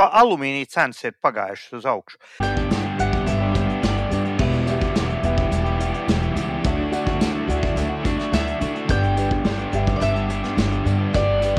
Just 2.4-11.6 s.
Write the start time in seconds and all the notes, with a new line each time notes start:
Already playing: G1 G2 D3
2.42 G3 B3 D4 G4 B4 D5 G5, closed hi-hat, tambourine
2.55 G3 B3 D4 G4, kick
2.70 G1 G2 D3 G3 B3 D4 G4, snare, closed hi-hat, tambourine
2.84 G3 B3 D4 G4
2.98 G1 G3 B3 D4 G4 B4 E5 F#5, closed hi-hat
3.13 kick
3.26 G1 G2 D3 G3 B3 D4 G4 E5, closed hi-hat, tambourine
3.40 G3 B3 D4 G4
3.53 G3 B3 D4 G4, kick, closed hi-hat, tambourine
3.58 G3
3.67 G3 B3 D4 G4, closed hi-hat
3.82 G1 G2 D3 G3 B3 D4 G4 D5, snare, closed hi-hat, tambourine
3.97 closed hi-hat
4.11 G2 G3 B3 D4 G4, closed hi-hat, tambourine
4.25 G3 B3 D4 G4, closed hi-hat
4.38 E1 E2 B2 E3 G3 B3 E4 G4 B4 E5, kick, crash, tambourine
4.53 closed hi-hat
4.66 E3 G3 B3 E4 G4 B4 E5, closed hi-hat, tambourine
4.81 E3 G3 B3 G4, kick, closed hi-hat
4.94 E1 E2 B2 E3 G3 B3 E4 G4, snare, closed hi-hat, tambourine
5.09 E3 G3 B3 G4, closed hi-hat
5.23 E1 E3 G3 B3 E4 G4 B4 E5, closed hi-hat, tambourine
5.38 kick
5.51 E1 E2 B2 E3 G3 E4 G4, closed hi-hat, tambourine
5.64 E3 G3 B3 G4, closed hi-hat
5.79 E3 G3 B3 E4 G4, closed hi-hat, tambourine
5.93 E3 G3 B3 G4, closed hi-hat
6.07 E1 E2 B2 E3 G3 B3 E4 G4, snare, closed hi-hat, tambourine
6.22 closed hi-hat
6.35 C#2 E3 G3 B3 E4 G4, closed hi-hat, tambourine
6.48 E3 G3 B3 G4
6.63 D2 D3 F#3 A3 D4 E4 F#4 D5 E5, kick, closed hi-hat, tambourine
6.92 D3 A3 D4 E4 F#4 D5 F#5, closed hi-hat, tambourine
7.05 A3 D4 F#4, kick
7.19 D2 D3 F#3 A3 D4 E4 F#4, snare, closed hi-hat, tambourine
7.33 A3 D4 F#4
7.47 D2 D3 A3 D4 E4 F#4 D5 F#5, closed hi-hat, tambourine
7.63 kick
7.75 D2 D3 F#3 A3 D4 E4, closed hi-hat, tambourine
7.89 A3 D4 F#4
8.03 D3 A3 D4 E4 F#4, kick, closed hi-hat, tambourine
8.17 A3 D4 F#4, snare, closed hi-hat
8.32 D2 D3 F#3 A3 D4 E4 F#4 E5, snare, closed hi-hat, tambourine
8.47 closed hi-hat
8.60 D3 A3 D4 E4 F#4, closed hi-hat, tambourine
8.74 A3 D4 F#4, closed hi-hat
8.88 G1 G2 D3 G3 B3 D4 G4 B4 D5 G5, kick, closed hi-hat
9.03 closed hi-hat
9.16 G3 B3 D4 G4 B4 D5, closed hi-hat, tambourine
9.29 G3 B3 D4 G4, kick, closed hi-hat
9.43 G1 G2 D3 G3 B3 D4 G4, snare, closed hi-hat, tambourine
9.58 G3 B3 D4 G4, closed hi-hat
9.72 G1 G3 B3 D4 G4 B4 E5, closed hi-hat, tambourine
9.87 kick
9.96 G2 D3 D5
10.00 G1 G3 B3 D4 G4 E5, closed hi-hat, tambourine
10.14 G3 B3 D4 G4, closed hi-hat
10.29 G3 B3 D4 G4, closed hi-hat, tambourine
10.43 G3 B3 D4 G4, snare, closed hi-hat
10.56 G1 G2 D3 G3 B3 D4 G4, snare, closed hi-hat, tambourine
10.72 closed hi-hat
10.84 G2 G3 B3 D4 G4, closed hi-hat, tambourine
10.99 G3 B3 D4 G4
11.14 G1 G2 D3 G3 B3 D4 G4 B4 D5, kick, closed hi-hat, tambourine
11.41 G3 B3 D4 G4 B4 D5, closed hi-hat, tambourine
11.55 G4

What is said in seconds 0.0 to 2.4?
alumīnija cenas ir pagājušas uz augšu.